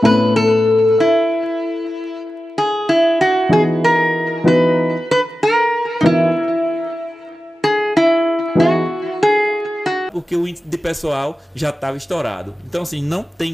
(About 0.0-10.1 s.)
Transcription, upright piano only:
X:1
M:4/4
L:1/8
Q:"Swing 16ths" 1/4=95
K:E
V:1 name="Upright piano"
[A,,B,=C^CEA]3 z4 z | z3 [E,B,DFG]3 [E,B,DFB] z | z3 [E,B,DF_B] z4 | z3 [E,B,DFG] z4 |]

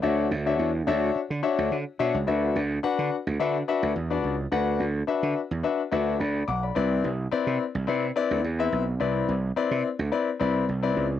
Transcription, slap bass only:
X:1
M:4/4
L:1/16
Q:1/4=107
K:Dmix
V:1 name="Slap bass" clef=bass
D,,2 D,,2 E,,2 D,,2 z D, z D,, D, z B,, ^C,, | D,,2 D,,2 z D, z D,, D,2 z D,, E,,2 ^C,,2 | D,,2 D,,2 z D, z E,, z2 D,,2 D,,2 B,,,2 | C,,2 C,,2 z C, z C,, C,2 z D,, E,,2 B,,,2 |
C,,2 C,,2 z C, z D,, z2 C,,2 C,,2 ^C,,2 |]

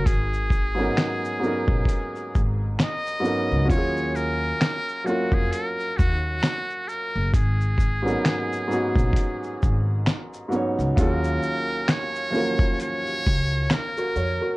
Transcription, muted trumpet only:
X:1
M:4/4
L:1/16
Q:"Swing 16ths" 1/4=66
K:Ebm
V:1 name="Muted trumpet"
A8- A3 z e4 | d2 B4 G A B2 G4 B2 | A12 z4 | B4 d4 d4 B4 |]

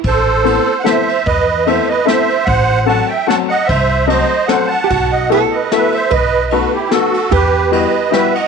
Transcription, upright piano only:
X:1
M:3/4
L:1/8
Q:"Swing" 1/4=149
K:Ador
V:1 name="Upright piano"
z2 [A,B,CEA] z [A,B,CEA] z | z2 [A,B,CEA] z [A,B,CEA] z | z2 [F,A,CFA] z [F,A,CFA] z | z2 [F,A,CFA] z [F,A,CFA] z |
z2 [A,B,EFA] z [A,B,EFA] z | z2 [A,B,^DFA] z [A,B,DFA] z | z2 [G,B,EFG] z [G,B,EFG] z |]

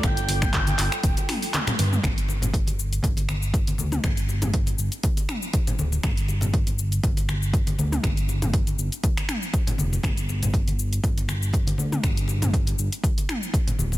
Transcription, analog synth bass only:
X:1
M:4/4
L:1/8
Q:"Swing 16ths" 1/4=120
K:Cmix
V:1 name="Analog synth bass" clef=bass
G,,,3 G,,, D,,, z2 G,, | G,,,4 G,,,3 D,, | G,,,3 G,,, z3 D,,, | G,,,4 G,,,3 D,, |
G,,,3 G,,, z3 F,,, | G,,,4 G,,,3 D,, | G,,,3 G,,, z3 D,,, |]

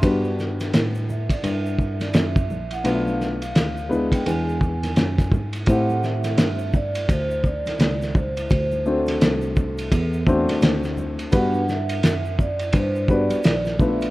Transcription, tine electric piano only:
X:1
M:4/4
L:1/16
Q:"Swing 16ths" 1/4=85
K:Ador
V:1 name="Tine electric piano" clef=bass
G,,4 A,,3 G,, G,,4 F,,2 _B,,,2 | B,,,4 D,,3 z E,,4 F,,2 ^G,,2 | A,,4 G,,4 D,,3 ^C,, C,,4 | D,,4 C,,4 E,,3 D,, D,,3 D,, |
G,,4 F,,4 G,,3 _B,,, B,,,4 |]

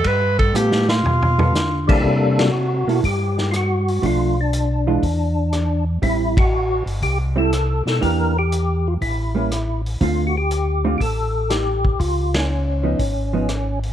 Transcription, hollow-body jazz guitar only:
X:1
M:4/4
L:1/8
Q:"Swing" 1/4=120
K:Aphr
V:1 name="Hollow-body jazz guitar"
z2 [G,=B,FA] z2 [G,B,FA] z2 | z3 [B,EA] z4 | [F,A,D] z2 [E,_A,DF] z4 | [G,CE] z4 [G,CE] z2 |
[E,B,DG] z4 [G,B,^C] z2 | [D,A,CF] z2 [D,A,CF] z4 | z3 [F,_C_E] z [F,CE] z2 |]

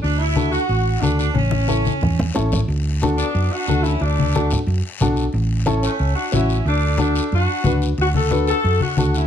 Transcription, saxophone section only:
X:1
M:4/4
L:1/8
Q:1/4=181
K:D
V:1 name="Saxophone section"
D E2 F3 D D | C6 z2 | z3 [B,D]2 [DF]2 [CE] | [A,D]3 z4 z |
z3 [A,C]2 [DF] [CE]2 | [A,D]2 [A,D]2 [DF]3 z | [DF] [FA]2 [FA]2 [DF] [DF] [CE] |]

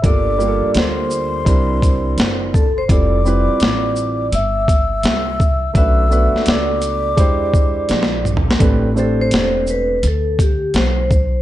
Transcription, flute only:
X:1
M:4/4
L:1/16
Q:"Swing 16ths" 1/4=84
K:Am
V:1 name="Flute"
d'4 c'8- c'2 a c' | d'8 e'8 | e'4 d'8- d'2 z2 | z16 |]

